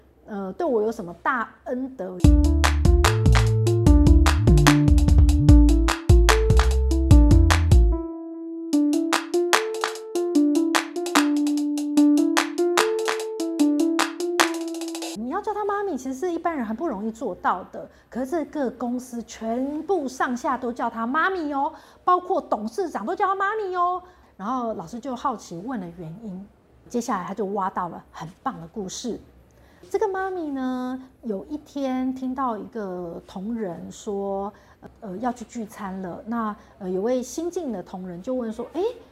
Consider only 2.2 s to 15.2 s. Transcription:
2.24 D2 D4, kick, closed hi-hat
2.44 E4, closed hi-hat
2.65 clap, closed hi-hat
2.85 D2 F4, kick, closed hi-hat
3.05 A2 A4, clap, closed hi-hat
3.26 A2, kick, closed hi-hat
3.32 clap, closed hi-hat
3.39 closed hi-hat
3.47 closed hi-hat
3.66 F4, closed hi-hat
3.86 D2 D4, kick, closed hi-hat
4.07 D2 E4, kick, closed hi-hat
4.27 clap, closed hi-hat
4.37 A2
4.47 D3 F4, kick, closed hi-hat
4.58 closed hi-hat
4.67 D4, clap, closed hi-hat
4.88 D2, kick, closed hi-hat
4.98 closed hi-hat
5.08 D2, kick, closed hi-hat
5.18 kick
5.29 closed hi-hat
5.39 D3
5.48 A1 D4, kick, closed hi-hat
5.69 E4, closed hi-hat
5.89 clap, closed hi-hat
6.09 A1 F4, kick, closed hi-hat
6.30 A4, clap, closed hi-hat
6.50 C2, kick, closed hi-hat
6.57 clap, closed hi-hat
6.64 closed hi-hat
6.71 closed hi-hat
6.91 E4, closed hi-hat
7.11 A1 D4, kick, closed hi-hat
7.31 E2 E4, kick, closed hi-hat
7.51 clap, closed hi-hat
7.71 A1 F4, kick, closed hi-hat
7.92 E4
8.73 D4, closed hi-hat
8.93 E4, closed hi-hat
9.14 clap, closed hi-hat
9.34 F4, closed hi-hat
9.54 A4, clap, closed hi-hat
9.74 closed hi-hat
9.81 clap, closed hi-hat
9.88 closed hi-hat
9.95 closed hi-hat
10.15 F4, closed hi-hat
10.35 D4, closed hi-hat
10.55 E4, closed hi-hat
10.76 clap, closed hi-hat
10.96 F4, closed hi-hat
11.06 closed hi-hat
11.16 D4, clap, closed hi-hat
11.37 closed hi-hat
11.47 closed hi-hat
11.57 closed hi-hat
11.78 closed hi-hat
11.97 D4, closed hi-hat
12.17 E4, closed hi-hat
12.38 clap, closed hi-hat
12.58 F4, closed hi-hat
12.78 A4, clap, closed hi-hat
12.99 closed hi-hat
13.05 clap, closed hi-hat
13.12 closed hi-hat
13.20 closed hi-hat
13.39 E4, closed hi-hat
13.59 D4, closed hi-hat
13.80 E4, closed hi-hat
14.00 clap, closed hi-hat
14.20 F4, closed hi-hat
14.41 E4, clap, closed hi-hat
14.47 closed hi-hat
14.54 closed hi-hat
14.61 closed hi-hat
14.68 closed hi-hat
14.74 closed hi-hat
14.81 closed hi-hat
14.88 closed hi-hat
14.95 closed hi-hat
15.02 open hi-hat

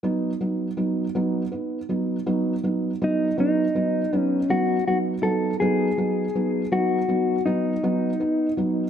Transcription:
0.03 F#3 B3 D#4
0.41 F#3 B3 D#4
0.77 F#3 B3 D#4
1.15 F#3 B3 D#4
1.52 B3 D#4
1.89 F#3 B3 D#4
2.26 F#3 B3 D#4
2.63 F#3 B3 D#4
3.02 F#3 B3 D#4
3.38 F#3 B3 D#4
3.75 F#3 B3 D#4
4.13 F#3 B3 D#4
4.18 C#4
4.49 F#3 B3 D#4 F#4
4.88 F#3 B3 D#4 F#4
5.23 F#3 B3 D#4 A4
5.60 F#3 B3 D#4 G#4
5.98 F#3 B3 D#4
6.35 F#3 B3 D#4
6.72 F#3 B3 D#4 F#4
7.08 F#3 B3 D#4
7.46 F#3 B3 D#4
7.83 F#3 B3 D#4
8.20 B3 D#4
8.57 F#3 B3 D#4

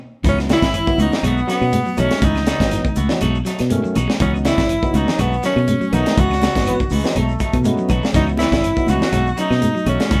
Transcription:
0.23 C#2 E3 F#3 B3 D#4 E4, muted clean electric guitar stroke, kick, closed hi-hat, low conga, shekere
0.28 C#4
0.39 snare, claves, shekere
0.49 C#3 E3 B3 D#4 E4 F#4, snare, closed hi-hat, high conga, shekere
0.53 E4
0.62 G#1, kick, snare, closed hi-hat, shekere
0.74 E3, closed hi-hat, claves, shekere
0.87 D#3 F#3 B3 D#4 E4, kick, shekere
0.98 C#2 E3 B3 D#4 F#4, closed hi-hat, high conga, shekere
1.12 E3, snare, low conga, shekere
1.23 B1 F#3 G#3 A3 B3 D#4 F#4, closed hi-hat, claves, shekere
1.38 shekere
1.47 F#3 A3 B3 C#4 D#4 F#4, muted clean electric guitar stroke, snare, closed hi-hat, shekere
1.51 B3
1.61 B2, claves, shekere
1.72 G#3, closed hi-hat, high conga, shekere
1.86 F#3, shekere
1.97 B1 F#3 A3 C#4 D#4 F#4, closed hi-hat, high conga, low conga, claves, shekere
2.10 G#3, snare, closed hi-hat, high conga, shekere
2.22 C#2 E3 B3 D#4 F#4, muted clean electric guitar stroke, kick, closed hi-hat, low conga, shekere
2.35 snare, claves, shekere
2.46 C#3 E3 B3 D#4 F#4, snare, closed hi-hat, high conga, shekere
2.60 G#1 E3 F#3 B3 D#4, kick, snare, closed hi-hat, shekere
2.71 E3, snare, closed hi-hat, claves, shekere
2.85 D#3, kick, high conga, shekere
2.96 C#2 E3 B3 F#4, closed hi-hat, high conga, shekere
3.09 E3 F#3 B3 D#4, snare, low conga, shekere
3.21 B1 F#3 G#3 A3 D#4 F#4, closed hi-hat, claves, shekere
3.35 shekere
3.45 F#3 A3 D#4, muted clean electric guitar stroke, snare, closed hi-hat, shekere
3.59 B2, snare, closed hi-hat, claves, shekere
3.70 D#3 F#3 G#3 A3 C#4, closed hi-hat, high conga, shekere
3.84 F#3, high conga, shekere
3.95 B1 F#3 D#4 F#4, closed hi-hat, high conga, low conga, claves, shekere
4.08 G#3, snare, shekere
4.19 C#2 E3 F#3 B3 C#4 D#4 F#4, kick, closed hi-hat, low conga, shekere
4.23 C#4
4.34 claves, shekere
4.45 C#3 E3 B3 D#4 E4 F#4, snare, closed hi-hat, high conga, shekere
4.58 G#1, kick, snare, closed hi-hat, shekere
4.69 E3, closed hi-hat, claves, shekere
4.83 D#3 E3 F#3 B3 D#4, kick, shekere
4.94 C#2 E3 B3 D#4 F#4, closed hi-hat, high conga, shekere
5.07 muted clean electric guitar stroke, snare, low conga, shekere
5.18 B1 F#3 G#3 A3 B3 F#4, muted clean electric guitar stroke, closed hi-hat, claves, shekere
5.33 shekere
5.43 D#3 F#3 A3 C#4 D#4 F#4, snare, closed hi-hat, shekere
5.56 B2, claves, shekere
5.68 G#3, closed hi-hat, high conga, shekere
5.81 F#3, high conga, shekere
5.92 B1 D#3 F#3 A3 B3 D#4 F#4, closed hi-hat, high conga, low conga, claves, shekere
6.06 G#3, snare, closed hi-hat, high conga, shekere
6.17 C#2 E3 B3 D#4 F#4, kick, closed hi-hat, low conga, shekere
6.30 snare, claves, shekere
6.42 C#3 E3 B3 D#4 F#4, snare, closed hi-hat, high conga, shekere
6.55 G#1 E3 F#3 B3 D#4, kick, snare, closed hi-hat, shekere
6.65 E3 B3, closed hi-hat, claves, shekere
6.80 D#3, kick, shekere
6.90 C#2 E3 G#3 B3 D#4 F#4, open hi-hat, high conga, shekere
7.03 E3 F#3 B3 D#4, snare, shekere
7.15 B1 F#3 G#3 A3 D#4, muted clean electric guitar stroke, closed hi-hat, claves, shekere
7.29 shekere
7.39 F#3 A3 D#4, kick, closed hi-hat, shekere
7.52 B2, kick, closed hi-hat, claves, shekere
7.64 F#3 G#3 A3 B3 C#4 D#4, closed hi-hat, high conga, shekere
7.78 F#3, high conga, shekere
7.89 B1 F#3 A3 D#4 F#4, kick, closed hi-hat, high conga, low conga, claves, shekere
8.03 G#3, snare, shekere
8.13 C#2 E3 F#3 B3 D#4 E4 F#4, kick, snare, closed hi-hat, low conga, shekere
8.27 claves, shekere
8.37 C#3 E3 B3 D#4 E4 F#4, snare, closed hi-hat, high conga, shekere
8.52 G#1, kick, snare, closed hi-hat, shekere
8.63 E3, closed hi-hat, claves, shekere
8.77 D#3 F#3 B3 D#4 E4, kick, shekere
8.87 C#2 E3 B3 D#4 F#4, closed hi-hat, high conga, shekere
9.00 E3, snare, low conga, shekere
9.12 B1 F#3 G#3 A3 D#4 F#4, closed hi-hat, claves, shekere
9.27 shekere
9.37 F#3 A3 C#4 D#4 F#4, closed hi-hat, shekere
9.41 D#4
9.50 B2, snare, claves, shekere
9.61 G#3, closed hi-hat, high conga, shekere
9.75 F#3, shekere
9.86 B1 F#3 A3 C#4 D#4 F#4, muted clean electric guitar stroke, closed hi-hat, high conga, low conga, claves, shekere
9.99 G#3, snare, closed hi-hat, shekere
10.10 C#2 E3 B3 D#4 F#4, kick, snare, closed hi-hat, low conga, shekere

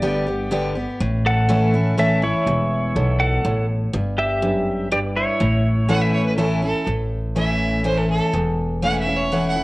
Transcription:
Already playing: G1 G2 G4 D5
0.02 D3 G3 B3 G4 B4 D5
0.26 B3 G4
0.51 D3 G3 B3 G4 B4 D5
0.75 B3 G4
1.00 A1 A2
1.26 A4 F#5
1.49 E3 A3 C#4 E4 A4 C#5
1.74 C#4 E4
1.97 E3 A3 C#4 E4 A4 C#5 E5
2.22 C#4 E4 C#5
2.47 E1 E2
2.96 B1 B2 E4 A4 C#5
3.20 A4 F#5
3.45 A1 A2 E4 A4 C#5
3.93 G1 G2
4.18 G4 E5
4.42 F#2 D4 G4 B4
4.92 G2 D4 G4 B4 D5
5.16 E4 C#5
5.40 A1 A2
5.88 E3 A3 C#4 E4 A4 C#5 F#5
5.96 B4
6.01 E5
6.14 C#5
6.26 B4
6.38 E3 A3 C#4 E4 A4 C#5
6.62 C#4 E4 A4
6.87 A1 A2
7.35 E3 A3 C#4 E4 A4 C#5 E5
7.84 E3 A3 C#4 E4 A4 C5 C#5
7.98 A4
8.10 A4
8.34 E1 E2
8.82 E3 A3 C#4 E4 A4 C#5 F#5
9.00 E5
9.07 C#4 E4
9.16 C#5
9.32 E3 A3 C#4 E4 A4 C#5 F#5
9.48 F#5
9.56 C#4 E4

